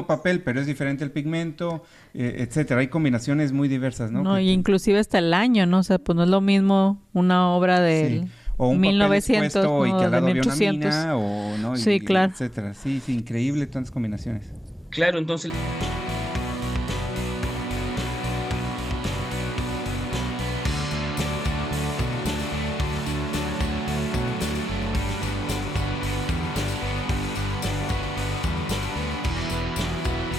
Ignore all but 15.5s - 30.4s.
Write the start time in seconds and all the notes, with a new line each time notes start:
Already playing: E3 B3 E4 F#4 D5 B5
15.53 B1 F#3 B3, open hi-hat
15.80 E1 E3 F#4, snare, open hi-hat
16.07 A1 B3 E4, open hi-hat
16.34 B1 B2 F#4, kick, open hi-hat
16.61 B1 F#3, open hi-hat
16.76 kick
16.88 F#1 B2 B3, snare, open hi-hat
17.14 B1 F#3 B3, open hi-hat
17.42 B1 B2 D4, kick, open hi-hat
17.69 F#1 F#3 B3, open hi-hat
17.96 B1 B2 F#4, snare, open hi-hat
18.23 B1 B3 D4, open hi-hat
18.51 B1 B2, kick, open hi-hat
18.77 B1 F#3, open hi-hat
18.91 kick
19.04 F#1 B2 B3, snare, open hi-hat
19.31 B1 F#3 B3, open hi-hat
19.57 B1 B2 D4, kick, open hi-hat
19.85 F#1 F#3 B3, open hi-hat
20.11 B1 B2 F#4, snare, open hi-hat
20.38 B1 B3 D4, open hi-hat
20.65 D2 D3 F#4 D5 A5, kick, crash, tambourine
20.79 tambourine
20.91 D2 D3 A3, tambourine
21.17 D2 F#3 D4, snare, open hi-hat, tambourine
21.44 D2 A3 F#4, kick, tambourine
21.71 D2 D3 A3, open hi-hat, tambourine
21.98 B2 F#3, kick, tambourine
22.13 tambourine
22.25 D2 D4, snare, open hi-hat, tambourine
22.39 snare, tambourine
22.52 D2 A3
22.66 tambourine
22.80 D2 D3, kick, open hi-hat, tambourine
22.84 C#5
22.93 snare, tambourine
23.06 D2 D3 A3, tambourine
23.33 D2 F#3 D4, snare, open hi-hat, tambourine
23.60 D2 A3 F#4, kick, tambourine
23.87 D2 D3 A3, open hi-hat, tambourine
24.13 B2 F#3, kick, tambourine
24.27 tambourine
24.40 D2 D4, snare, open hi-hat, tambourine
24.55 tambourine
24.68 F#1 A3
24.82 tambourine
24.94 G1 G2 G3 F#5 B5, kick, open hi-hat, tambourine
25.09 snare, tambourine
25.21 G1 D3 B3, tambourine
25.48 G1 D4, snare, open hi-hat, tambourine
25.74 G1 B3 F#4, kick, tambourine
26.01 G1 D3 B3, open hi-hat, tambourine
26.28 E2 G3, kick, tambourine
26.43 tambourine
26.54 G1 D4, snare, open hi-hat, tambourine
26.68 tambourine
26.81 G1 B3
26.96 tambourine
27.09 G1 G2 G3, kick, open hi-hat, tambourine
27.23 tambourine
27.35 G1 D3 B3, tambourine
27.50 tambourine
27.62 G1 D4, snare, open hi-hat, tambourine
27.76 tambourine
27.88 G1 B3 F#4, kick, tambourine
28.03 tambourine
28.17 G1 D3 B3, open hi-hat, tambourine
28.29 tambourine
28.43 E2 G3, kick, tambourine
28.57 tambourine
28.69 G1 D4, snare, open hi-hat, tambourine
28.83 tambourine
28.96 D2 B3, tambourine
29.11 tambourine
29.22 E1 E2 E3 F#4 E5, kick, crash, tambourine
29.37 snare, tambourine
29.50 E1 E3 B3, tambourine
29.76 E1 F#3 E4, snare, open hi-hat, tambourine
30.04 E1 B3 F#4, kick, tambourine
30.31 E1 E3 B3, open hi-hat, tambourine